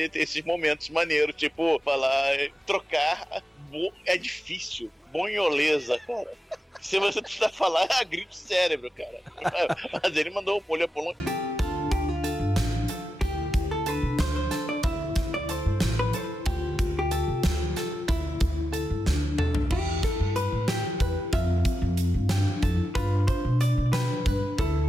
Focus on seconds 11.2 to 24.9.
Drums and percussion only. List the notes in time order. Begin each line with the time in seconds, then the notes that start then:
11.27 closed hi-hat
11.59 kick, closed hi-hat
11.92 kick, closed hi-hat
12.24 closed hi-hat
12.56 snare, closed hi-hat
12.88 closed hi-hat
13.21 kick, closed hi-hat
13.54 kick, closed hi-hat
13.86 closed hi-hat
14.19 snare, closed hi-hat
14.51 snare, closed hi-hat
14.83 kick, closed hi-hat
15.16 kick, snare, closed hi-hat
15.49 closed hi-hat
15.80 snare, closed hi-hat
16.13 closed hi-hat
16.46 kick, closed hi-hat
16.79 kick, closed hi-hat
17.11 closed hi-hat
17.43 snare, closed hi-hat
17.76 snare, closed hi-hat
18.08 kick, closed hi-hat
18.40 kick, closed hi-hat
18.73 closed hi-hat
19.06 snare
19.38 mid tom
19.55 floor tom
19.70 kick, crash
20.03 kick, snare, closed hi-hat
20.36 closed hi-hat
20.68 snare, closed hi-hat
21.00 kick, closed hi-hat
21.33 kick, closed hi-hat
21.65 kick, closed hi-hat
21.97 closed hi-hat
22.29 snare, closed hi-hat
22.62 kick, closed hi-hat
22.95 kick, closed hi-hat
23.28 kick, closed hi-hat
23.61 closed hi-hat
23.93 snare, closed hi-hat
24.26 kick, closed hi-hat
24.58 kick, closed hi-hat